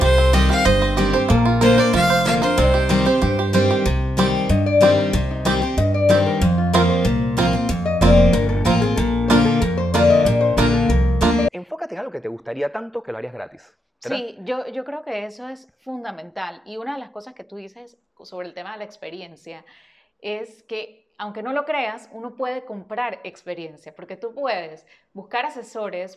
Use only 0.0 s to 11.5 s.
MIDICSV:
0, 0, Header, 1, 6, 480
1, 0, Start_track
1, 0, Tempo, 320000
1, 26, Time_signature, 4, 2, 24, 8
1, 17228, End_track
2, 0, Start_track
2, 0, Title_t, "Fiddle"
2, 0, Program_c, 0, 110
2, 33, Note_on_c, 0, 72, 106
2, 507, Note_on_c, 0, 75, 98
2, 530, Note_off_c, 0, 72, 0
2, 748, Note_off_c, 0, 75, 0
2, 757, Note_on_c, 0, 77, 96
2, 981, Note_on_c, 0, 75, 80
2, 1003, Note_off_c, 0, 77, 0
2, 1462, Note_off_c, 0, 75, 0
2, 2435, Note_on_c, 0, 72, 99
2, 2695, Note_on_c, 0, 74, 97
2, 2717, Note_off_c, 0, 72, 0
2, 2916, Note_off_c, 0, 74, 0
2, 2924, Note_on_c, 0, 77, 102
2, 3361, Note_off_c, 0, 77, 0
2, 3401, Note_on_c, 0, 77, 108
2, 3508, Note_off_c, 0, 77, 0
2, 3639, Note_on_c, 0, 72, 89
2, 5247, Note_off_c, 0, 72, 0
2, 17228, End_track
3, 0, Start_track
3, 0, Title_t, "Resonator guitar played with a steel bar"
3, 0, Program_c, 1, 25
3, 0, Note_on_c, 1, 69, 99
3, 1462, Note_off_c, 1, 69, 0
3, 1468, Note_on_c, 1, 67, 92
3, 1708, Note_on_c, 1, 69, 89
3, 1720, Note_off_c, 1, 67, 0
3, 1941, Note_off_c, 1, 69, 0
3, 1947, Note_on_c, 1, 70, 100
3, 3804, Note_off_c, 1, 70, 0
3, 3863, Note_on_c, 1, 63, 79
3, 4829, Note_on_c, 1, 67, 78
3, 4851, Note_off_c, 1, 63, 0
3, 5501, Note_off_c, 1, 67, 0
3, 6748, Note_on_c, 1, 75, 80
3, 6984, Note_off_c, 1, 75, 0
3, 6994, Note_on_c, 1, 74, 103
3, 7217, Note_off_c, 1, 74, 0
3, 7228, Note_on_c, 1, 72, 90
3, 7474, Note_off_c, 1, 72, 0
3, 7474, Note_on_c, 1, 70, 98
3, 7697, Note_off_c, 1, 70, 0
3, 7708, Note_on_c, 1, 72, 81
3, 7944, Note_off_c, 1, 72, 0
3, 7962, Note_on_c, 1, 63, 65
3, 8181, Note_off_c, 1, 63, 0
3, 8185, Note_on_c, 1, 67, 69
3, 8422, Note_off_c, 1, 67, 0
3, 8422, Note_on_c, 1, 72, 84
3, 8651, Note_off_c, 1, 72, 0
3, 8666, Note_on_c, 1, 75, 91
3, 8903, Note_off_c, 1, 75, 0
3, 8914, Note_on_c, 1, 74, 97
3, 9137, Note_off_c, 1, 74, 0
3, 9144, Note_on_c, 1, 72, 88
3, 9381, Note_off_c, 1, 72, 0
3, 9394, Note_on_c, 1, 70, 87
3, 9617, Note_off_c, 1, 70, 0
3, 9634, Note_on_c, 1, 72, 92
3, 9867, Note_off_c, 1, 72, 0
3, 9867, Note_on_c, 1, 65, 54
3, 10094, Note_off_c, 1, 65, 0
3, 10102, Note_on_c, 1, 70, 79
3, 10335, Note_off_c, 1, 70, 0
3, 10341, Note_on_c, 1, 72, 91
3, 11008, Note_off_c, 1, 72, 0
3, 11782, Note_on_c, 1, 75, 91
3, 12011, Note_off_c, 1, 75, 0
3, 12020, Note_on_c, 1, 74, 86
3, 12257, Note_off_c, 1, 74, 0
3, 12263, Note_on_c, 1, 72, 94
3, 12492, Note_off_c, 1, 72, 0
3, 12492, Note_on_c, 1, 70, 92
3, 12728, Note_off_c, 1, 70, 0
3, 12734, Note_on_c, 1, 69, 96
3, 12960, Note_off_c, 1, 69, 0
3, 12966, Note_on_c, 1, 70, 89
3, 13208, Note_off_c, 1, 70, 0
3, 13214, Note_on_c, 1, 68, 93
3, 13432, Note_off_c, 1, 68, 0
3, 13438, Note_on_c, 1, 69, 85
3, 13896, Note_off_c, 1, 69, 0
3, 13923, Note_on_c, 1, 72, 93
3, 14172, Note_off_c, 1, 72, 0
3, 14174, Note_on_c, 1, 69, 97
3, 14408, Note_off_c, 1, 69, 0
3, 14417, Note_on_c, 1, 70, 76
3, 14659, Note_off_c, 1, 70, 0
3, 14662, Note_on_c, 1, 72, 103
3, 14893, Note_off_c, 1, 72, 0
3, 14908, Note_on_c, 1, 74, 93
3, 15145, Note_off_c, 1, 74, 0
3, 15151, Note_on_c, 1, 75, 104
3, 15377, Note_off_c, 1, 75, 0
3, 15377, Note_on_c, 1, 74, 86
3, 15609, Note_on_c, 1, 72, 99
3, 15620, Note_off_c, 1, 74, 0
3, 15846, Note_off_c, 1, 72, 0
3, 15853, Note_on_c, 1, 70, 80
3, 16092, Note_off_c, 1, 70, 0
3, 16098, Note_on_c, 1, 69, 88
3, 16331, Note_off_c, 1, 69, 0
3, 16337, Note_on_c, 1, 70, 81
3, 17016, Note_off_c, 1, 70, 0
3, 17078, Note_on_c, 1, 74, 98
3, 17228, Note_off_c, 1, 74, 0
3, 17228, End_track
4, 0, Start_track
4, 0, Title_t, "Five-string banjo"
4, 0, Program_c, 2, 105
4, 0, Note_on_c, 2, 72, 52
4, 27, Note_on_c, 2, 67, 66
4, 272, Note_on_c, 2, 60, 63
4, 456, Note_off_c, 2, 72, 0
4, 483, Note_off_c, 2, 67, 0
4, 501, Note_on_c, 2, 67, 61
4, 732, Note_off_c, 2, 67, 0
4, 750, Note_on_c, 2, 67, 57
4, 938, Note_off_c, 2, 60, 0
4, 975, Note_on_c, 2, 72, 66
4, 1228, Note_on_c, 2, 60, 61
4, 1417, Note_off_c, 2, 67, 0
4, 1455, Note_on_c, 2, 67, 59
4, 1657, Note_off_c, 2, 72, 0
4, 1701, Note_on_c, 2, 72, 59
4, 1896, Note_off_c, 2, 60, 0
4, 1929, Note_on_c, 2, 58, 71
4, 1939, Note_off_c, 2, 72, 0
4, 1940, Note_off_c, 2, 67, 0
4, 2182, Note_on_c, 2, 65, 61
4, 2416, Note_on_c, 2, 70, 67
4, 2613, Note_off_c, 2, 58, 0
4, 2667, Note_on_c, 2, 72, 61
4, 2853, Note_off_c, 2, 65, 0
4, 2904, Note_on_c, 2, 65, 68
4, 3097, Note_off_c, 2, 70, 0
4, 3129, Note_off_c, 2, 72, 0
4, 3147, Note_on_c, 2, 72, 63
4, 3368, Note_off_c, 2, 65, 0
4, 3386, Note_on_c, 2, 65, 56
4, 3627, Note_on_c, 2, 70, 62
4, 3815, Note_off_c, 2, 72, 0
4, 3861, Note_off_c, 2, 70, 0
4, 3864, Note_off_c, 2, 65, 0
4, 3867, Note_on_c, 2, 60, 79
4, 4108, Note_on_c, 2, 67, 62
4, 4327, Note_off_c, 2, 60, 0
4, 4345, Note_on_c, 2, 60, 62
4, 4595, Note_on_c, 2, 72, 65
4, 4775, Note_off_c, 2, 67, 0
4, 4829, Note_on_c, 2, 67, 59
4, 5020, Note_off_c, 2, 60, 0
4, 5065, Note_off_c, 2, 67, 0
4, 5083, Note_on_c, 2, 67, 58
4, 5258, Note_off_c, 2, 72, 0
4, 5313, Note_on_c, 2, 72, 59
4, 5541, Note_off_c, 2, 67, 0
4, 5559, Note_on_c, 2, 67, 58
4, 5787, Note_off_c, 2, 67, 0
4, 5787, Note_off_c, 2, 72, 0
4, 6281, Note_on_c, 2, 60, 74
4, 6291, Note_on_c, 2, 67, 73
4, 6293, Note_off_c, 2, 67, 0
4, 6293, Note_on_c, 2, 67, 70
4, 6381, Note_off_c, 2, 60, 0
4, 6385, Note_off_c, 2, 67, 0
4, 7236, Note_on_c, 2, 60, 60
4, 7247, Note_on_c, 2, 67, 62
4, 7338, Note_off_c, 2, 60, 0
4, 7342, Note_off_c, 2, 67, 0
4, 8192, Note_on_c, 2, 60, 70
4, 8200, Note_on_c, 2, 67, 73
4, 8205, Note_off_c, 2, 67, 0
4, 8205, Note_on_c, 2, 67, 70
4, 8296, Note_off_c, 2, 60, 0
4, 8301, Note_off_c, 2, 67, 0
4, 9155, Note_on_c, 2, 60, 68
4, 9164, Note_on_c, 2, 67, 66
4, 9165, Note_off_c, 2, 67, 0
4, 9165, Note_on_c, 2, 67, 60
4, 9257, Note_off_c, 2, 60, 0
4, 9261, Note_off_c, 2, 67, 0
4, 10114, Note_on_c, 2, 60, 76
4, 10121, Note_on_c, 2, 65, 79
4, 10123, Note_on_c, 2, 70, 71
4, 10216, Note_off_c, 2, 60, 0
4, 10219, Note_off_c, 2, 65, 0
4, 10221, Note_off_c, 2, 70, 0
4, 11069, Note_on_c, 2, 60, 66
4, 11077, Note_on_c, 2, 65, 61
4, 11079, Note_on_c, 2, 70, 70
4, 11174, Note_off_c, 2, 60, 0
4, 11176, Note_off_c, 2, 65, 0
4, 11178, Note_off_c, 2, 70, 0
4, 12031, Note_on_c, 2, 60, 72
4, 12038, Note_on_c, 2, 65, 78
4, 12039, Note_on_c, 2, 70, 72
4, 12135, Note_off_c, 2, 60, 0
4, 12138, Note_off_c, 2, 65, 0
4, 12139, Note_off_c, 2, 70, 0
4, 12984, Note_on_c, 2, 60, 63
4, 12992, Note_on_c, 2, 65, 60
4, 12996, Note_on_c, 2, 70, 62
4, 13092, Note_off_c, 2, 60, 0
4, 13095, Note_off_c, 2, 65, 0
4, 13097, Note_off_c, 2, 70, 0
4, 13948, Note_on_c, 2, 62, 77
4, 13954, Note_on_c, 2, 65, 75
4, 13959, Note_on_c, 2, 70, 73
4, 14054, Note_off_c, 2, 62, 0
4, 14057, Note_off_c, 2, 65, 0
4, 14059, Note_off_c, 2, 70, 0
4, 14915, Note_on_c, 2, 62, 58
4, 14923, Note_on_c, 2, 70, 60
4, 14924, Note_on_c, 2, 65, 65
4, 15019, Note_off_c, 2, 62, 0
4, 15021, Note_off_c, 2, 65, 0
4, 15022, Note_off_c, 2, 70, 0
4, 15871, Note_on_c, 2, 62, 75
4, 15876, Note_on_c, 2, 65, 70
4, 15886, Note_on_c, 2, 70, 68
4, 15976, Note_off_c, 2, 62, 0
4, 15979, Note_off_c, 2, 65, 0
4, 15982, Note_off_c, 2, 70, 0
4, 16829, Note_on_c, 2, 62, 64
4, 16836, Note_on_c, 2, 65, 66
4, 16839, Note_on_c, 2, 70, 63
4, 16936, Note_off_c, 2, 62, 0
4, 16937, Note_off_c, 2, 65, 0
4, 16940, Note_off_c, 2, 70, 0
4, 17228, End_track
5, 0, Start_track
5, 0, Title_t, "Steel-string acoustic guitar"
5, 0, Program_c, 3, 25
5, 16, Note_on_c, 3, 48, 107
5, 497, Note_on_c, 3, 51, 90
5, 502, Note_on_c, 3, 55, 90
5, 508, Note_on_c, 3, 60, 97
5, 514, Note_on_c, 3, 67, 96
5, 934, Note_off_c, 3, 48, 0
5, 957, Note_off_c, 3, 51, 0
5, 960, Note_off_c, 3, 55, 0
5, 963, Note_off_c, 3, 60, 0
5, 966, Note_off_c, 3, 67, 0
5, 981, Note_on_c, 3, 43, 90
5, 1458, Note_on_c, 3, 51, 77
5, 1469, Note_on_c, 3, 55, 88
5, 1475, Note_on_c, 3, 60, 75
5, 1482, Note_on_c, 3, 67, 89
5, 1689, Note_off_c, 3, 67, 0
5, 1698, Note_off_c, 3, 51, 0
5, 1703, Note_off_c, 3, 55, 0
5, 1706, Note_off_c, 3, 60, 0
5, 1707, Note_on_c, 3, 67, 59
5, 1733, Note_on_c, 3, 60, 50
5, 1896, Note_off_c, 3, 43, 0
5, 1933, Note_off_c, 3, 67, 0
5, 1946, Note_off_c, 3, 60, 0
5, 1947, Note_on_c, 3, 46, 98
5, 2418, Note_on_c, 3, 50, 85
5, 2429, Note_on_c, 3, 58, 93
5, 2436, Note_on_c, 3, 62, 96
5, 2442, Note_on_c, 3, 65, 97
5, 2650, Note_off_c, 3, 65, 0
5, 2657, Note_off_c, 3, 50, 0
5, 2663, Note_off_c, 3, 58, 0
5, 2666, Note_off_c, 3, 62, 0
5, 2668, Note_on_c, 3, 65, 62
5, 2692, Note_on_c, 3, 62, 48
5, 2858, Note_off_c, 3, 46, 0
5, 2893, Note_off_c, 3, 65, 0
5, 2901, Note_on_c, 3, 41, 85
5, 2905, Note_off_c, 3, 62, 0
5, 3379, Note_on_c, 3, 50, 83
5, 3388, Note_on_c, 3, 58, 87
5, 3392, Note_on_c, 3, 62, 95
5, 3402, Note_on_c, 3, 65, 86
5, 3611, Note_off_c, 3, 65, 0
5, 3617, Note_off_c, 3, 50, 0
5, 3622, Note_off_c, 3, 58, 0
5, 3624, Note_off_c, 3, 62, 0
5, 3629, Note_on_c, 3, 65, 56
5, 3649, Note_on_c, 3, 62, 46
5, 3815, Note_off_c, 3, 41, 0
5, 3853, Note_off_c, 3, 65, 0
5, 3863, Note_off_c, 3, 62, 0
5, 3863, Note_on_c, 3, 48, 105
5, 4337, Note_on_c, 3, 51, 95
5, 4348, Note_on_c, 3, 55, 89
5, 4354, Note_on_c, 3, 60, 97
5, 4358, Note_on_c, 3, 67, 94
5, 4563, Note_off_c, 3, 67, 0
5, 4576, Note_off_c, 3, 51, 0
5, 4581, Note_on_c, 3, 67, 65
5, 4582, Note_off_c, 3, 55, 0
5, 4585, Note_off_c, 3, 60, 0
5, 4601, Note_on_c, 3, 60, 48
5, 4776, Note_off_c, 3, 48, 0
5, 4809, Note_off_c, 3, 67, 0
5, 4819, Note_off_c, 3, 60, 0
5, 4822, Note_on_c, 3, 43, 79
5, 5296, Note_on_c, 3, 51, 74
5, 5301, Note_on_c, 3, 55, 89
5, 5309, Note_on_c, 3, 60, 84
5, 5319, Note_on_c, 3, 67, 84
5, 5735, Note_off_c, 3, 43, 0
5, 5755, Note_off_c, 3, 51, 0
5, 5758, Note_off_c, 3, 55, 0
5, 5762, Note_off_c, 3, 60, 0
5, 5767, Note_off_c, 3, 67, 0
5, 5783, Note_on_c, 3, 48, 103
5, 6253, Note_on_c, 3, 51, 84
5, 6266, Note_on_c, 3, 55, 90
5, 6273, Note_on_c, 3, 60, 100
5, 6281, Note_on_c, 3, 67, 106
5, 6695, Note_off_c, 3, 48, 0
5, 6714, Note_off_c, 3, 51, 0
5, 6720, Note_off_c, 3, 55, 0
5, 6724, Note_off_c, 3, 60, 0
5, 6728, Note_off_c, 3, 67, 0
5, 6741, Note_on_c, 3, 43, 85
5, 7208, Note_on_c, 3, 51, 79
5, 7217, Note_on_c, 3, 55, 81
5, 7221, Note_on_c, 3, 60, 96
5, 7233, Note_on_c, 3, 67, 88
5, 7654, Note_off_c, 3, 43, 0
5, 7671, Note_off_c, 3, 51, 0
5, 7676, Note_off_c, 3, 55, 0
5, 7678, Note_off_c, 3, 60, 0
5, 7683, Note_off_c, 3, 67, 0
5, 7700, Note_on_c, 3, 48, 105
5, 8176, Note_on_c, 3, 51, 87
5, 8178, Note_on_c, 3, 55, 87
5, 8186, Note_on_c, 3, 60, 100
5, 8197, Note_on_c, 3, 67, 90
5, 8407, Note_off_c, 3, 67, 0
5, 8415, Note_off_c, 3, 51, 0
5, 8416, Note_off_c, 3, 55, 0
5, 8420, Note_off_c, 3, 60, 0
5, 8425, Note_on_c, 3, 67, 61
5, 8444, Note_on_c, 3, 60, 52
5, 8614, Note_off_c, 3, 48, 0
5, 8650, Note_off_c, 3, 67, 0
5, 8660, Note_off_c, 3, 60, 0
5, 8665, Note_on_c, 3, 43, 80
5, 9131, Note_on_c, 3, 51, 79
5, 9142, Note_on_c, 3, 55, 83
5, 9151, Note_on_c, 3, 60, 83
5, 9156, Note_on_c, 3, 67, 86
5, 9576, Note_off_c, 3, 43, 0
5, 9593, Note_off_c, 3, 51, 0
5, 9598, Note_off_c, 3, 55, 0
5, 9603, Note_off_c, 3, 60, 0
5, 9605, Note_off_c, 3, 67, 0
5, 9622, Note_on_c, 3, 41, 104
5, 10101, Note_on_c, 3, 53, 97
5, 10109, Note_on_c, 3, 58, 82
5, 10113, Note_on_c, 3, 60, 99
5, 10121, Note_on_c, 3, 65, 96
5, 10535, Note_off_c, 3, 41, 0
5, 10558, Note_off_c, 3, 53, 0
5, 10562, Note_off_c, 3, 58, 0
5, 10564, Note_off_c, 3, 60, 0
5, 10568, Note_off_c, 3, 65, 0
5, 10570, Note_on_c, 3, 46, 84
5, 11051, Note_on_c, 3, 53, 83
5, 11061, Note_on_c, 3, 58, 78
5, 11065, Note_on_c, 3, 60, 86
5, 11076, Note_on_c, 3, 65, 97
5, 11277, Note_off_c, 3, 65, 0
5, 11293, Note_off_c, 3, 53, 0
5, 11295, Note_on_c, 3, 65, 56
5, 11298, Note_off_c, 3, 58, 0
5, 11300, Note_off_c, 3, 60, 0
5, 11318, Note_on_c, 3, 60, 50
5, 11489, Note_off_c, 3, 46, 0
5, 11525, Note_off_c, 3, 65, 0
5, 11533, Note_on_c, 3, 41, 104
5, 11537, Note_off_c, 3, 60, 0
5, 12016, Note_on_c, 3, 53, 88
5, 12027, Note_on_c, 3, 58, 90
5, 12032, Note_on_c, 3, 60, 99
5, 12041, Note_on_c, 3, 65, 93
5, 12451, Note_off_c, 3, 41, 0
5, 12476, Note_off_c, 3, 53, 0
5, 12481, Note_off_c, 3, 58, 0
5, 12484, Note_off_c, 3, 60, 0
5, 12488, Note_off_c, 3, 65, 0
5, 12499, Note_on_c, 3, 46, 89
5, 12975, Note_on_c, 3, 53, 76
5, 12982, Note_on_c, 3, 58, 75
5, 12990, Note_on_c, 3, 60, 85
5, 12994, Note_on_c, 3, 65, 93
5, 13209, Note_off_c, 3, 65, 0
5, 13215, Note_off_c, 3, 53, 0
5, 13219, Note_off_c, 3, 58, 0
5, 13223, Note_off_c, 3, 60, 0
5, 13227, Note_on_c, 3, 65, 57
5, 13249, Note_on_c, 3, 60, 48
5, 13414, Note_off_c, 3, 46, 0
5, 13452, Note_off_c, 3, 65, 0
5, 13462, Note_on_c, 3, 46, 102
5, 13463, Note_off_c, 3, 60, 0
5, 13947, Note_on_c, 3, 50, 93
5, 13956, Note_on_c, 3, 58, 87
5, 13958, Note_on_c, 3, 62, 90
5, 13970, Note_on_c, 3, 65, 97
5, 14376, Note_off_c, 3, 46, 0
5, 14402, Note_off_c, 3, 50, 0
5, 14406, Note_off_c, 3, 58, 0
5, 14407, Note_off_c, 3, 62, 0
5, 14414, Note_off_c, 3, 65, 0
5, 14425, Note_on_c, 3, 41, 83
5, 14906, Note_on_c, 3, 50, 90
5, 14916, Note_on_c, 3, 58, 78
5, 14924, Note_on_c, 3, 62, 90
5, 14929, Note_on_c, 3, 65, 91
5, 15338, Note_off_c, 3, 41, 0
5, 15362, Note_off_c, 3, 50, 0
5, 15367, Note_off_c, 3, 58, 0
5, 15370, Note_off_c, 3, 62, 0
5, 15373, Note_off_c, 3, 65, 0
5, 15394, Note_on_c, 3, 46, 98
5, 15863, Note_on_c, 3, 50, 94
5, 15870, Note_on_c, 3, 58, 89
5, 15878, Note_on_c, 3, 62, 97
5, 15881, Note_on_c, 3, 65, 100
5, 16303, Note_off_c, 3, 46, 0
5, 16320, Note_off_c, 3, 50, 0
5, 16324, Note_off_c, 3, 58, 0
5, 16328, Note_off_c, 3, 62, 0
5, 16330, Note_off_c, 3, 65, 0
5, 16346, Note_on_c, 3, 41, 80
5, 16811, Note_on_c, 3, 50, 78
5, 16820, Note_on_c, 3, 58, 84
5, 16828, Note_on_c, 3, 62, 94
5, 16830, Note_on_c, 3, 65, 83
5, 17228, Note_off_c, 3, 41, 0
5, 17228, Note_off_c, 3, 50, 0
5, 17228, Note_off_c, 3, 58, 0
5, 17228, Note_off_c, 3, 62, 0
5, 17228, Note_off_c, 3, 65, 0
5, 17228, End_track
6, 0, Start_track
6, 0, Title_t, "Upright bass"
6, 0, Program_c, 4, 32
6, 19, Note_on_c, 4, 36, 94
6, 719, Note_off_c, 4, 36, 0
6, 986, Note_on_c, 4, 31, 89
6, 1683, Note_off_c, 4, 31, 0
6, 1953, Note_on_c, 4, 34, 95
6, 2647, Note_off_c, 4, 34, 0
6, 2908, Note_on_c, 4, 29, 83
6, 3604, Note_off_c, 4, 29, 0
6, 3872, Note_on_c, 4, 36, 96
6, 4566, Note_off_c, 4, 36, 0
6, 4837, Note_on_c, 4, 43, 93
6, 5529, Note_off_c, 4, 43, 0
6, 5787, Note_on_c, 4, 36, 91
6, 6483, Note_off_c, 4, 36, 0
6, 6739, Note_on_c, 4, 43, 83
6, 7438, Note_off_c, 4, 43, 0
6, 7697, Note_on_c, 4, 36, 95
6, 8396, Note_off_c, 4, 36, 0
6, 8660, Note_on_c, 4, 43, 84
6, 9358, Note_off_c, 4, 43, 0
6, 9619, Note_on_c, 4, 41, 87
6, 10318, Note_off_c, 4, 41, 0
6, 10578, Note_on_c, 4, 36, 83
6, 11277, Note_off_c, 4, 36, 0
6, 11538, Note_on_c, 4, 41, 90
6, 11888, Note_off_c, 4, 41, 0
6, 12015, Note_on_c, 4, 29, 95
6, 12426, Note_off_c, 4, 29, 0
6, 12501, Note_on_c, 4, 31, 89
6, 12910, Note_off_c, 4, 31, 0
6, 12984, Note_on_c, 4, 33, 86
6, 13391, Note_off_c, 4, 33, 0
6, 13463, Note_on_c, 4, 34, 93
6, 14162, Note_off_c, 4, 34, 0
6, 14424, Note_on_c, 4, 41, 92
6, 15122, Note_off_c, 4, 41, 0
6, 15379, Note_on_c, 4, 34, 100
6, 15730, Note_off_c, 4, 34, 0
6, 15853, Note_on_c, 4, 34, 87
6, 16266, Note_off_c, 4, 34, 0
6, 16334, Note_on_c, 4, 36, 84
6, 16747, Note_off_c, 4, 36, 0
6, 16815, Note_on_c, 4, 38, 90
6, 17227, Note_off_c, 4, 38, 0
6, 17228, End_track
0, 0, End_of_file